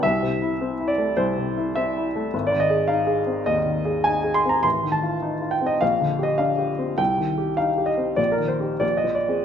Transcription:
\new Staff \with { instrumentName = "Grand piano" } { \time 4/4 \key a \dorian \tempo 4 = 103 << { e''4. d''8 c''4 e''4~ | \key aes \lydian e''16 d''16 ees''8 f''4 ees''4 aes''8 c'''16 bes''16 | c'''8 a''4 g''16 ees''16 f''8. ees''16 f''4 | g''4 f''8 ees''8 d''16 bes'16 c''8 d''16 ees''16 d''8 | } \\ { \tuplet 3/2 { c,8 c8 e'8 c'8 e'8 a8 c,8 c8 e'8 c'8 e'8 a8 } | \tuplet 3/2 { aes,,8 ees8 aes'8 ees'8 aes'8 c'8 ees,8 ees8 aes'8 ees'8 aes'8 c'8 } | \tuplet 3/2 { a,,8 ees8 f'8 ees'8 f'8 c'8 bes,,8 d8 g'8 d'8 g'8 c'8 } | \tuplet 3/2 { c,8 ees8 g'8 ees'8 g'8 c'8 bes,,8 ees8 <ees' g'>8 bes,,8 f8 <c' aes'>8 } | } >> }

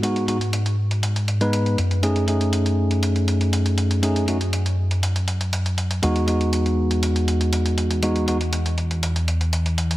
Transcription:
<<
  \new Staff \with { instrumentName = "Tine electric piano" } { \time 4/4 \key fis \dorian \tempo 4 = 120 <gis b dis' fis'>8 <gis b dis' fis'>16 r2 <gis b dis' b'>8. r8 | <a cis' dis' gis'>8 <a cis' dis' gis'>2.~ <a cis' dis' gis'>8 | <a cis' dis' gis'>8 <a cis' dis' fis'>16 r2. r16 | <gis b dis' fis'>8 <gis b dis' fis'>2.~ <gis b dis' fis'>8 |
<gis b dis' fis'>8 <gis b dis' fis'>16 r2. r16 | }
  \new Staff \with { instrumentName = "Analog synth bass" } { \clef bass \time 4/4 \key fis \dorian gis,2.~ gis,8 fis,8~ | fis,1~ | fis,1 | e,1~ |
e,1 | }
  \new DrumStaff \with { instrumentName = "Drums" } \drummode { \time 4/4 hh16 hh16 hh16 hh16 hh16 hh8 hh16 hh16 hh16 hh16 hh16 hh16 hh16 hh16 hh16 | hh16 hh16 hh16 hh16 hh16 hh8 hh16 hh16 hh16 hh16 hh16 hh16 hh16 hh16 hh16 | hh16 hh16 hh16 hh16 hh16 hh8 hh16 hh16 hh16 hh16 hh16 hh16 hh16 hh16 hh16 | hh16 hh16 hh16 hh16 hh16 hh8 hh16 hh16 hh16 hh16 hh16 hh16 hh16 hh16 hh16 |
hh16 hh16 hh16 hh16 hh16 hh16 hh16 hh16 hh16 hh16 hh16 hh16 hh16 hh16 hh16 hh16 | }
>>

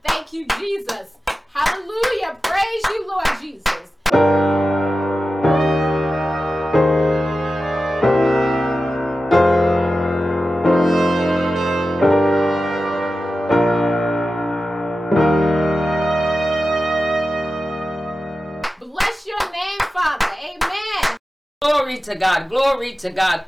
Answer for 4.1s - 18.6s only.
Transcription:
<<
  \new Staff \with { instrumentName = "Horn section" } { \time 6/8 \key ees \major \tempo 4. = 45 << { r4. ees''8. ees''16 ees''8 | c''8. c''16 d''8 e''4 r8 | r4. c''4 c''8 | bes'2 r4 |
ees''2. | } \\ { r4. <g' bes'>4. | <ees' aes'>4. <g' bes'>4. | r4. <ees' a'>4. | <d' g'>2 r4 |
r2. | } >> }
  \new Staff \with { instrumentName = "Upright piano" } { \time 6/8 \key ees \major <d' g' bes'>4 r8 <bes des' ees' g' des''>4 r8 | <ees' aes' c''>4 r8 <bes c' e' g' c''>4 r8 | <f' aes' c''>4 r8 <a c' ees' f' c''>4 r8 | <d' g' a' bes'>4 r8 <d' f' bes'>4 r8 |
<g bes ees' bes'>2. | }
  \new Staff \with { instrumentName = "Upright piano" } { \clef bass \time 6/8 \key ees \major <g,, g,>4. <ees, ees>4. | <ees, ees>4. <c, c>4. | <f,, f,>4. <f,, f,>4. | <g,, g,>4. <bes,, bes,>4. |
ees,2. | }
>>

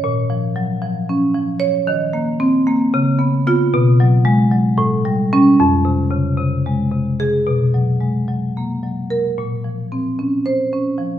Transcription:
<<
  \new Staff \with { instrumentName = "Marimba" } { \time 7/8 \key bes \minor \tempo 4 = 113 r2. des''8 | r4 c'8 r4. f'8 | r4 aes8 r4. cis'8 | r2. aes'8 |
r2. bes'8 | r2 c''4 r8 | }
  \new Staff \with { instrumentName = "Marimba" } { \clef bass \time 7/8 \key bes \minor bes,8 f8 ges8 f8 des'8 f4 | ees8 bes4 bes8 des8 ces'8 ces'8 | b,8 fis4 fis8 a,8 g8 g8 | f,8 c8 des8 c8 aes8 c4 |
b,8 fis8 aes8 fis8 bes8 fis4 | bes,8 f8 c'8 des'4 des'8 f8 | }
>>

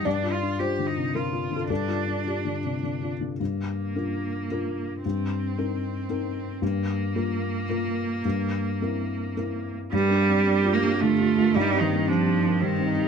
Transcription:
<<
  \new Staff \with { instrumentName = "Marimba" } { \time 3/4 \key g \minor \tempo 4 = 110 r2. | r2. | r2. | r2. |
r2. | r2. | g'16 bes'16 f''16 g'16 bes'16 bes'16 g'16 d''16 f''16 g'16 r16 bes'16 | ees'16 g'16 c''16 ees'16 g'16 g'16 ees'16 bes'16 c''16 ees'16 r16 g'16 | }
  \new Staff \with { instrumentName = "Viola" } { \time 3/4 \key g \minor r2. | r2. | r2. | r2. |
r2. | r2. | r4 g'4 f'4 | ees'4 d'4 c'8 ees'8 | }
  \new Staff \with { instrumentName = "Felt piano" } { \time 3/4 \key g \minor << { d''4 c''4 bes'8. a'16 | a'4 g'4 r4 | r2. | r2. |
r2. | r2. | r2. | r2. | } \\ { \tuplet 3/2 { g,8 f'8 d'8 f'8 d8 c8 d8 f'8 d8 } | \tuplet 3/2 { g,8 f'8 d'8 f'8 d8 c8 d8 f'8 d8 } | g,4 <d' f' bes'>4 <d' f' bes'>4 | g,4 <c' ees' bes'>4 <c' ees' bes'>4 |
g,4 <bes f' bes'>4 <bes f' bes'>4 | g,4 <c' e' bes'>4 <c' e' bes'>4 | \tuplet 3/2 { g,8 d'8 c'8 d'8 f'8 d'8 d8 d'8 f'8 } | \tuplet 3/2 { g,8 c'8 bes8 c'8 ees'8 c'8 g8 c'8 ees'8 } | } >> }
  \new Staff \with { instrumentName = "Cello" } { \time 3/4 \key g \minor d'8 f'8 g'8 ees'8 f'4 | d'2~ d'8 r8 | bes2. | c'2. |
bes2.~ | bes2~ bes8 r8 | g4. bes8 a4 | g8 ees8 f4 ees4 | }
>>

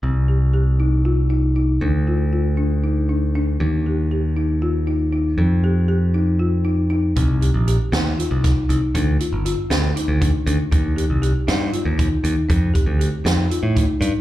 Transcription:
<<
  \new Staff \with { instrumentName = "Marimba" } { \time 7/8 \key c \minor \tempo 4 = 118 c'8 g'8 g'8 ees'8 f'8 ees'8 ees'8 | d'8 f'8 f'8 d'8 ees'8 d'8 d'8 | ees'8 g'8 g'8 ees'8 f'8 ees'8 ees'8 | c'8 g'8 g'8 ees'8 f'8 ees'8 ees'8 |
c'8 g'8 g'8 ees'8 f'8 ees'8 ees'8 | d'8 f'8 f'8 d'8 ees'8 d'8 d'8 | ees'8 g'8 g'8 ees'8 f'8 ees'8 ees'8 | c'8 g'8 g'8 ees'8 f'8 ees'8 ees'8 | }
  \new Staff \with { instrumentName = "Picked electric bass" } { \clef bass \time 7/8 \key c \minor c,2.~ c,8 | d,2.~ d,8 | ees,2.~ ees,8 | f,2.~ f,8 |
c,8. bes,,8 r16 ees,8 r16 c,8 r16 c,16 r16 | d,8 r16 g,,8 r16 d,8 r16 d,8 r16 d,16 r16 | ees,8. c,8 r16 g,8 r16 ees,8 r16 ees,16 r16 | f,8 r16 d,8 r16 f,8 r16 a,8 r16 g,16 r16 | }
  \new DrumStaff \with { instrumentName = "Drums" } \drummode { \time 7/8 r4. r4 r4 | r4. r4 r4 | r4. r4 r4 | r4. r4 r4 |
<hh bd>8 hh8 hh8 <hh sn>8 hh8 <hh bd sn>8 hh8 | <hh bd>8 hh8 hh8 <hh sn>8 hh8 <hh bd>8 hh8 | <hh bd>8 hh8 hh8 <hh sn>8 hh8 <hh bd>8 hh8 | <hh bd>8 <hh bd>8 hh8 <hh sn>8 hh8 <hh bd>8 hh8 | }
>>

